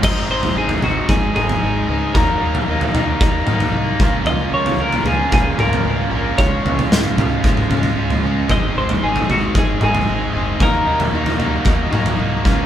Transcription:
<<
  \new Staff \with { instrumentName = "Clean electric guitar" } { \time 4/4 \key aes \mixolydian \tempo 4 = 114 ees''8 c''8 aes'8 ges'8 aes'8 aes'4. | bes'4 r2. | ees''8 des''8 bes'8 aes'8 aes'8 bes'4. | des''4 r2. |
ees''8 c''8 aes'8 ges'8 aes'8 aes'4. | bes'4 r2. | }
  \new Staff \with { instrumentName = "Overdriven electric guitar" } { \time 4/4 \key aes \mixolydian <c' ees' aes'>4 <c' ees' aes'>8 <ees' aes'>4 <ees' aes'>4 <ees' aes'>8 | <ges bes ees'>4 <ges bes ees'>8 <bes ees'>4 <bes ees'>4 <f bes des'>8 | <f bes des'>4 <f bes des'>8 <bes des'>4 <bes des'>4 <bes des'>8 | <f aes des'>4 <f aes des'>8 <aes des'>4 <aes des'>4 <aes des'>8 |
<ees aes c' aes'>4 <ees aes c' aes'>8 <aes c' aes'>4 <aes c' aes'>4 <aes c' aes'>8 | <ees bes ees' ges'>4 <ees bes ees' ges'>8 <bes ees' ges'>4 <bes ees' ges'>4 <f bes des' f'>8 | }
  \new Staff \with { instrumentName = "Overdriven electric guitar" } { \time 4/4 \key aes \mixolydian <aes, ees aes c' ees'>8 <aes c' ees'>8 <ees aes c' ees'>8 <aes, ees aes c' ees'>8 <ees aes c' ees'>8 <aes, ees aes c' ees'>8 <ees aes c' ees'>8 <aes c' ees'>8 | <ees ges bes ees'>8 <ges bes ees'>8 <ees ges bes ees'>8 <ees ges bes ees'>8 <ees ges bes ees'>8 <ees ges bes ees'>8 <ees ges bes ees'>8 <des f bes f'>8 | <des f bes f'>8 <f bes f'>8 <des f bes f'>8 <des f bes f'>8 <des f bes f'>8 <des f bes f'>8 <des f bes f'>8 <f bes f'>8 | <des aes des' f'>8 <aes des' f'>8 <des aes des' f'>8 <des aes des' f'>8 <des aes des' f'>8 <des aes des' f'>8 <des aes des' f'>8 <aes des' f'>8 |
<aes, ees aes c' ees'>8 <aes c' ees'>8 <ees aes c' ees'>8 <aes, ees aes c' ees'>8 <ees aes c' ees'>8 <aes, ees aes c' ees'>8 <ees aes c' ees'>8 <aes c' ees'>8 | <ees ges bes ees'>8 <ges bes ees'>8 <ees ges bes ees'>8 <ees ges bes ees'>8 <ees ges bes ees'>8 <ees ges bes ees'>8 <ees ges bes ees'>8 <des f bes des'>8 | }
  \new Staff \with { instrumentName = "Fingered electric bass" } { \clef bass \time 4/4 \key aes \mixolydian aes,,8 aes,,8 aes,,8 aes,,8 aes,,8 aes,,8 aes,,8 des,8 | ees,8 ees,8 ees,8 ees,8 ees,8 ees8 c,8 des,8 | des,8 des,8 des,8 des,8 des,8 des,8 des,8 bes,,8 | des,8 des,8 des,8 des,8 des,8 des8 des,8 des,8 |
aes,,8 aes,,8 aes,,8 aes,,8 aes,,8 aes,,8 aes,,8 ges,,8 | ees,8 ees,8 ees,8 ees,8 ees,8 ees8 c,8 des,8 | }
  \new DrumStaff \with { instrumentName = "Drums" } \drummode { \time 4/4 <cymc bd tomfh>8. tomfh16 r16 tomfh16 tomfh8 <bd tomfh>8 toml16 tomfh16 r4 | <bd tomfh>8. tomfh16 r16 tomfh16 tomfh8 <bd tomfh>8 toml16 tomfh16 r8 bd8 | tomfh8. tomfh16 r16 tomfh16 tomfh8 <bd tomfh>8 toml16 tomfh16 r4 | <bd tomfh>8 tomfh16 tomfh16 <sn toml>16 tomfh16 <tomfh toml>8 <bd tomfh>16 toml16 <tomfh toml>16 tomfh16 r16 tomfh8. |
<bd tomfh>8. tomfh16 r16 tomfh16 tomfh8 <bd tomfh>8 toml16 tomfh16 r4 | <bd tomfh>8. tomfh16 r16 tomfh16 tomfh8 <bd tomfh>8 toml16 tomfh16 r8 bd8 | }
>>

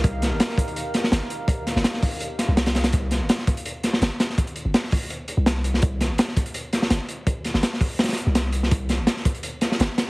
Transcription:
<<
  \new Staff \with { instrumentName = "Ambient pad" } { \time 4/4 \key c \minor \tempo 4 = 166 <ees' g' bes' f''>1~ | <ees' g' bes' f''>1 | r1 | r1 |
r1 | r1 | r1 | }
  \new Staff \with { instrumentName = "808-style bass" } { \clef bass \time 4/4 \key c \minor c,8. g,,16 r2 g,,16 r8. | r8. g,,16 r4. r16 c,4~ c,16 | c,8. g,,16 r2 g,,16 r8. | r8. g,,16 r4. r16 c,4~ c,16 |
c,8. g,,16 r2 g,,16 r8. | r8. g,,16 r4. r16 c,4~ c,16 | c,8. g,,16 r2 g,,16 r8. | }
  \new DrumStaff \with { instrumentName = "Drums" } \drummode { \time 4/4 <hh bd>8 <hh sn>8 <hh sn>16 sn16 <hh bd>16 hh16 hh8 <hh sn>16 sn16 <hh sn>8 hh8 | <hh bd>8 <hh sn>16 sn16 <hh sn>16 sn16 <hho bd>8 hh8 <hh sn>8 <hh sn>16 <hh sn>16 <hh sn>16 <hh sn>16 | <hh bd>8 <hh sn>8 <hh sn>16 sn16 <hh bd>16 hh16 hh8 <hh sn>16 sn16 <hh sn>8 <hh sn>16 sn16 | <hh bd>16 hh16 hh8 <hh sn>16 sn16 <hho bd>8 hh8 hh8 <hh sn>8 hh16 sn16 |
<hh bd>8 <hh sn>8 <hh sn>16 sn16 <hh bd>16 hh16 hh8 <hh sn>16 sn16 <hh sn>8 hh8 | <hh bd>8 <hh sn>16 sn16 <hh sn>16 sn16 <hho bd>8 <hh sn>32 <hh sn>32 <hh sn>32 <hh sn>32 hh8 <hh sn>8 hh16 sn16 | <hh bd>8 <hh sn>8 <hh sn>16 sn16 <hh bd>16 hh16 hh8 <hh sn>16 sn16 <hh sn>8 <hh sn>8 | }
>>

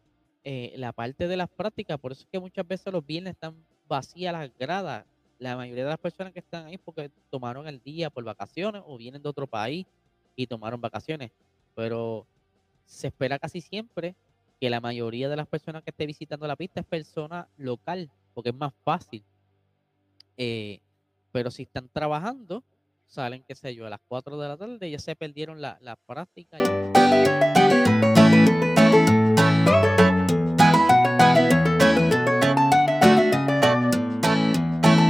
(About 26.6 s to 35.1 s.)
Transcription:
<<
  \new Staff \with { instrumentName = "Resonator guitar played with a steel bar" } { \time 4/4 \key a \mixolydian \tempo 4 = 198 d''8 r8 g''8 e''8 cis''8 e''8 fis''8 cis''8 | b'8 cis''8 e''8 b'8 a'8 b'8 cis''8 a'8~ | a'4. r8 <cis'' e''>8 <a' cis''>8 a'4 | \key a \major r4. b''8 fis''8 cis''8 fis''8 e''8 |
cis''8 a'8 cis''8 b'8 a'8 cis''8 r8 a''8 | fis''8 e''8 fis''8 e''8 dis''8 d''8 d''4 | r2. r8 a''8 | }
  \new Staff \with { instrumentName = "Mandolin" } { \time 4/4 \key a \mixolydian r4 <b g' d'' g''>8 r4. <b g' d'' g''>8 r8 | r4 <a e' cis'' a''>8 r4. <a e' cis'' a''>8 r8 | r4 <a e' cis'' a''>8 r4. <a e' cis'' a''>8 r8 | \key a \major r4 <b e' b' gis''>8 r4. <b e' b' gis''>8 r8 |
r4 <a e' cis'' a''>8 r4. <a e' cis'' a''>8 r8 | r4 <a fis' d'' a''>8 r4. <a fis' d'' a''>8 r8 | r4 <a e' cis'' a''>8 r4. <a e' cis'' a''>8 r8 | }
  \new Staff \with { instrumentName = "Steel-string acoustic guitar" } { \time 4/4 \key a \mixolydian << { r4 <d g b g'>4 r4 <d g b g'>8 <b g'>8 | r4 <e a cis' e'>4 r4 <e a cis' e'>8 <cis' e'>8 | r4 <e a cis' e'>4 r2 | \key a \major r4 <e gis b e'>8 <b e'>8 r4 <e gis b e'>8 <b e'>8 |
r4 <e a cis' e'>8 <cis' e'>8 r2 | r4 <d a d' fis'>8 <d' fis'>8 r2 | r4 <e a cis' e'>4 r4 <e a cis' e'>4 | } \\ { g,2 d2 | a,2 e,2 | a,2 g,4 fis,4 | e,2 b,2 |
e,2 b,4 cis4 | d2 cis4 b,4 | a,2 e,2 | } >> }
>>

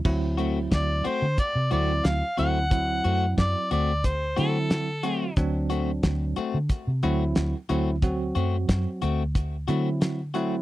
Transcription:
<<
  \new Staff \with { instrumentName = "Harmonica" } { \time 4/4 \key d \mixolydian \tempo 4 = 90 r4 d''8 c''8 d''8 d''8 f''8 fis''8~ | fis''4 d''8 d''8 c''8 a'4. | r1 | r1 | }
  \new Staff \with { instrumentName = "Clean electric guitar" } { \time 4/4 \key d \mixolydian r8 <a c' fis'>8 r8 <a c' fis'>8 r8 <a c' fis'>8 r8 <a c' fis'>8 | r8 <a c' fis'>8 r8 <a c' fis'>8 r8 <a c' fis'>8 r8 <a c' fis'>8 | r8 <a c' fis'>8 r8 <a c' fis'>8 r8 <a c' fis'>8 r8 <a c' fis'>8 | r8 <a c' fis'>8 r8 <a c' fis'>8 r8 <a c' fis'>8 r8 <a c' fis'>8 | }
  \new Staff \with { instrumentName = "Tine electric piano" } { \time 4/4 \key d \mixolydian <fis c' e'>4. r4 <fis c' e'>8. r16 <fis c' e'>8 | <fis c' e'>4. r4 <fis c' e'>8. r16 <fis c' fis'>8 | <fis c' d'>4. r4 <fis c' e'>8. r16 <fis c' e'>8 | <fis c' fis'>4. r4 <fis c' e'>8. r16 <fis c' e'>8 | }
  \new Staff \with { instrumentName = "Fingered electric bass" } { \clef bass \time 4/4 \key d \mixolydian d,4 d,8 r16 d16 r16 c16 d,8 d,16 r16 d,8~ | d,8 fis,8 fis,16 r16 d,4 d4. | d,4 d,8 r16 d16 r16 c16 d,8 d,16 r16 d,8~ | d,8 fis,8 fis,16 r16 d,4 d4. | }
  \new DrumStaff \with { instrumentName = "Drums" } \drummode { \time 4/4 <cymc bd>8 hh8 <hh bd sn>8 hh8 <hh bd>8 hh8 <hh sn>8 hh8 | <hh bd>8 hh8 <hh bd sn>8 hh8 <hh bd>8 hh8 <hh sn>8 hh8 | <hh bd>8 hh8 <hh bd sn>8 hh8 <hh bd>8 hh8 <hh sn>8 hh8 | <hh bd>8 hh8 <hh bd sn>8 hh8 <hh bd>8 hh8 <hh sn>8 hh8 | }
>>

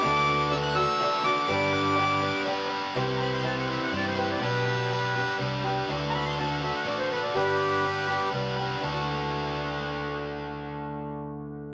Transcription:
<<
  \new Staff \with { instrumentName = "Accordion" } { \time 3/4 \key d \mixolydian \tempo 4 = 122 d'''4 e'''16 fis'''16 e'''4 d'''8~ | d'''2 r4 | r8 <bes'' b''>16 c'''16 a''16 fis''16 e''16 fis''16 d''16 c''16 b'16 d''16 | b'2 r4 |
r8 <bes'' b''>16 c'''16 a''16 fis''16 e''16 fis''16 d''16 c''16 b'16 d''16 | <g' b'>2 r4 | r2. | r2. | }
  \new Staff \with { instrumentName = "Reed electric piano" } { \time 3/4 \key d \mixolydian <fis' a' d'' e''>4 <fis' a' d'' e''>4 <fis' a' d'' e''>4 | <g' b' d'' g''>4 <g' b' d'' g''>4 <g' b' d'' g''>4 | r2. | r2. |
r2. | r2. | r2. | r2. | }
  \new Staff \with { instrumentName = "Overdriven electric guitar" } { \time 3/4 \key d \mixolydian <d d' fis' a'>8 <d' fis' a'>8 <d d' fis' a'>8 <d' fis' a'>8 <d d' fis' a'>8 <d' fis' a'>8 | <g b d' b'>8 <b d' b'>8 <g b d' b'>8 <b d' b'>8 <g b d' b'>8 <b d' b'>8 | <c e g c' e' c''>8 <g c' e' c''>8 <g c' e' c''>8 <c e g c' e' c''>8 <g c' e' c''>8 <c e g c' e' c''>8 | <b d' g' b'>8 <d' g' b'>8 <b d' g' b'>8 <b d' g' b'>8 <b d' g' b'>8 <b d' g' b'>8 |
<d d' fis' a'>8 <d' fis' a'>8 <d d' fis' a'>8 <d d' fis' a'>8 <d d' fis' a'>8 <d d' fis' a'>8 | <g b d' b'>8 <b d' b'>8 <g b d' b'>8 <g b d' b'>8 <g b d' b'>8 <g b d' b'>8 | <d a d' fis'>2.~ | <d a d' fis'>2. | }
  \new Staff \with { instrumentName = "Steel-string acoustic guitar" } { \time 3/4 \key d \mixolydian <d e a d' fis'>4 <e a d' fis'>8 <a d' fis'>8 <e a d' fis'>8 <a d' fis'>8 | <g, d g b d' g'>4 <g b d' g'>4 <g b d' g'>4 | <c e c' e' g'>4 <e c' e' g'>4 <e c' e' g'>8 <c' e' g'>8 | <b, g b d' g'>4 <g b d' g'>8 <b d' g'>8 <g b d' g'>8 <b d' g'>8 |
<d e a d' fis'>4 <e a d' fis'>8 <a d' fis'>8 <e a d' fis'>4 | <g, d g b d' g'>4 <g b d' g'>8 <g b d' g'>8 <g b d' g'>8 <g b d' g'>8 | <d e a d' fis'>2.~ | <d e a d' fis'>2. | }
  \new Staff \with { instrumentName = "Fingered electric bass" } { \clef bass \time 3/4 \key d \mixolydian d,2 r4 | g,,2 r4 | c,2 g,4 | b,,2 c,4 |
d,2 a,,4 | g,,2 c,4 | d,2.~ | d,2. | }
>>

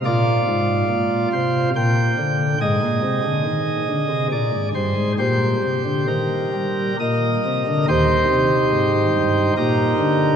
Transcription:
<<
  \new Staff \with { instrumentName = "Pipe organ" } { \time 3/4 \key ees \major \tempo 4 = 70 << { d''4. c''8 g''4 | ees''2 d''8 c''8 | c''4 bes'4 <bes' ees''>4 | <ees' g' c''>2 <ees' g' bes'>4 | } \\ { f'2 r4 | aes'2. | g'2 r4 | ees,8 r2 r8 | } >> }
  \new Staff \with { instrumentName = "Pipe organ" } { \clef bass \time 3/4 \key ees \major bes,8 aes,8 bes,8 c8 bes,8 d8 | aes,16 bes,16 c16 d16 ees8 d16 c16 bes,16 aes,16 g,16 aes,16 | bes,8 c16 d16 ees8 g8 bes,8 c16 d16 | ees8 c8 aes,8 g,8 bes,8 d8 | }
>>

